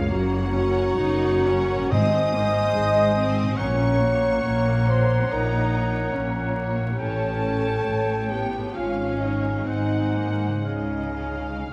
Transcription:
Already playing: F#2 A#3 F4 C#5 F5
0.01 A#4
0.06 A#3 C#5
0.10 F#1 F#2 F#4 F#5 A#5
0.53 C#4 C#5
0.97 F#1 F#2 D#4
1.44 C#4 C#5
1.74 G#2
1.79 G#3
1.83 D#4
1.88 C4 C5 D#5
1.92 G#1 G#2 D#5 G#5 D#6
2.34 A#3 C5
2.75 G#1 G#2 G#3
3.16 C4 C5
3.41 A#2
3.46 C#4
3.50 F#4
3.55 A#1 A#2 C#4 C#5 F#5 A#5 C#6
3.59 C#5
4.00 A#3 C#5
4.44 A#1 A#2
4.87 C5 C#5 C6
5.28 A#1 A#2 D#4 A#4 A#5
5.72 C#5
6.14 A#1 A#2 C#4
6.56 A#3 C#5
6.81 A2
6.86 E4
6.91 G4
6.95 A1 A2 C#4 C#5 G5
7.00 A4 C#5 A5
7.44 C#5
7.85 A1 A2 A3
8.30 B3 G4 C#5 G5
8.57 G#2
8.61 F4
8.66 G#4
8.70 C#4 F4 C#5
8.74 G#1 G#2 C#5 F5 G#5
9.20 D#4 C#5 D#5
9.50 G#2
9.54 F#4
9.58 G#4
9.63 G#2 C4 C5
9.67 G#1 C5 F#5 G#5
10.14 A#3 F#5
10.47 C#3
10.52 F4
10.57 G#4
10.61 C#3 G#3 C#5 D#5 F5
10.66 C#2 D#4 C#5 G#5
11.19 F5
11.67 C#2 C#3 G#3 C#5 F5

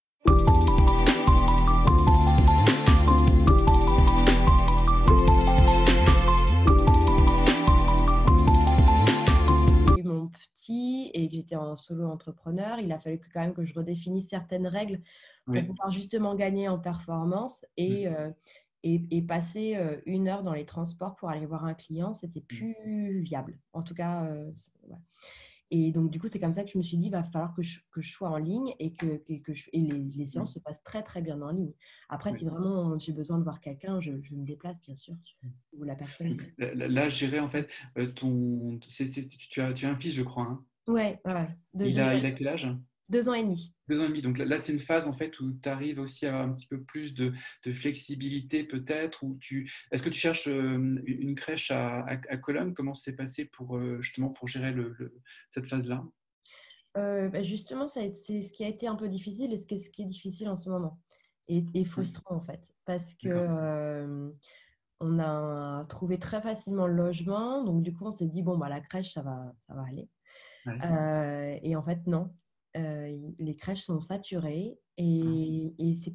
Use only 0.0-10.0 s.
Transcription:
0.25 E1 E3 B3 D4 G4 D6, kick, closed hi-hat
0.30 G4
0.39 closed hi-hat
0.47 E2 A5, kick, closed hi-hat
0.54 closed hi-hat
0.61 closed hi-hat
0.67 D1 B5, closed hi-hat
0.78 E1, kick
0.87 B5, closed hi-hat
0.98 closed hi-hat
1.07 snare, clap, closed hi-hat
1.18 closed hi-hat
1.27 E1 C6, kick, closed hi-hat
1.38 closed hi-hat
1.48 B5, closed hi-hat
1.58 closed hi-hat
1.67 D6, closed hi-hat
1.85 D2 D3 A3 C4 F4 C6, kick, closed hi-hat
1.90 F4
1.98 closed hi-hat
2.07 D2 A5, kick, closed hi-hat
2.14 closed hi-hat
2.21 closed hi-hat
2.27 G5, closed hi-hat
2.38 D2, kick
2.47 A5, closed hi-hat
2.58 A2, closed hi-hat
2.67 snare, clap, closed hi-hat
2.78 closed hi-hat
2.87 D2 D6, kick, snare, clap, closed hi-hat
2.98 closed hi-hat
3.07 D3 C4 F4 C6, closed hi-hat
3.18 closed hi-hat
3.27 D2, kick, closed hi-hat
3.45 E1 E3 B3 D4 G4 D6, kick, closed hi-hat
3.50 G4
3.59 closed hi-hat
3.67 E1 A5, kick, closed hi-hat
3.74 closed hi-hat
3.81 closed hi-hat
3.87 G1 B5, closed hi-hat
3.98 E1, kick
4.07 B5, closed hi-hat
4.18 closed hi-hat
4.28 snare, clap, closed hi-hat
4.38 closed hi-hat
4.47 E1 C6, kick, closed hi-hat
4.58 closed hi-hat
4.68 B5, closed hi-hat
4.78 closed hi-hat
4.88 D6, closed hi-hat
5.05 F1 F3 C4 F4 A4 C5 C6, kick, closed hi-hat
5.10 A4
5.19 closed hi-hat
5.28 F1 A5, kick, closed hi-hat
5.34 closed hi-hat
5.41 closed hi-hat
5.47 G5, closed hi-hat
5.58 F1, kick
5.68 A5, open hi-hat
5.78 closed hi-hat
5.87 snare, clap, closed hi-hat
5.98 F2, closed hi-hat
6.07 F1 D6, kick, snare, clap, closed hi-hat
6.18 closed hi-hat
6.28 C6, closed hi-hat
6.38 closed hi-hat
6.47 F2, closed hi-hat
6.65 E1 E3 B3 D4 G4 D6, kick, closed hi-hat
6.70 G4
6.79 closed hi-hat
6.87 E2 A5, kick, closed hi-hat
6.94 closed hi-hat
7.01 closed hi-hat
7.07 D1 B5, closed hi-hat
7.18 E1, kick
7.27 B5, closed hi-hat
7.38 closed hi-hat
7.47 snare, clap, closed hi-hat
7.58 closed hi-hat
7.67 E1 C6, kick, closed hi-hat
7.78 closed hi-hat
7.88 B5, closed hi-hat
7.98 closed hi-hat
8.07 D6, closed hi-hat
8.25 D2 D3 A3 C4 F4 C6, kick, closed hi-hat
8.30 F4
8.39 closed hi-hat
8.47 D2 A5, kick, closed hi-hat
8.54 closed hi-hat
8.61 closed hi-hat
8.67 G5, closed hi-hat
8.78 D2, kick
8.88 A5, closed hi-hat
8.98 A2, closed hi-hat
9.08 snare, clap, closed hi-hat
9.18 closed hi-hat
9.27 D2 D6, kick, snare, clap, closed hi-hat
9.38 closed hi-hat
9.47 D3 C4 F4 C6, closed hi-hat
9.58 closed hi-hat
9.68 D2, kick, closed hi-hat
9.85 E1 E3 B3 D4 G4 D6, kick, closed hi-hat
9.90 G4

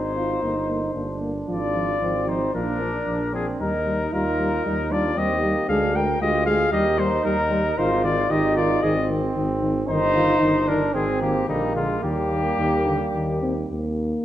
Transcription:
Already playing: G#1 D#4 C5
0.16 C4 F4
0.42 G1 A#3 D#4
0.68 A#3
0.95 G1 A#3 D4
1.21 A#3
1.48 G#1 F3 F4 D5
1.74 F3
2.01 G#1 F3 C4
2.27 F3 D#4 C5
2.53 A#1 F3 A#3 D4 A#4
2.80 F3 D4
3.06 A#1 F3
3.33 F3 C4 G#4
3.60 D#2 G3 D#4 A#4
3.86 G3
4.13 D#2 G3 D#4 F4 A#4
4.39 G3
4.65 D#2 G3 D#4
4.90 G3 D4 F4 D5
5.17 D#2 G3 C4 G4 D#5
5.43 G3 A#3
5.68 D2 G#3 D4 G#4 F5
5.95 G#3 A#4 G5
6.21 D2 G#3 F4 G4 D#5
6.46 G#3 G#4 F5
6.72 D#2 G3 D#4 G4 D#5
6.98 G3 D#4 C5
7.25 D#2 G3 D#4 A#4
7.50 G3
7.78 G#1 D#3 D#4 F4 C5
8.04 D#3 F4 D5
8.30 G#1 D#3 D#4 G4 D#5
8.57 D#3 F4 D5
8.83 G#1 D#3 C4 G#4 D#5
9.09 D#3
9.35 G#1 D#3
9.62 D#3
9.88 G1 D#3 D#4 C5
10.14 D#3 F4
10.41 G1 D#3 D#4
10.67 D#3 D4 A#4
10.94 G#1 D#3 C4 G#4
11.21 D#3 A#3 G4
11.47 A#1 D3 G3 A#3 D#4
11.75 D3 G#3 F4
12.03 D#2 D#3 G3 A#3 G4
12.30 D#3
12.58 D#2 D#3
12.86 D3
13.14 D#2 D#3
13.42 C4
13.70 D#2 A#3

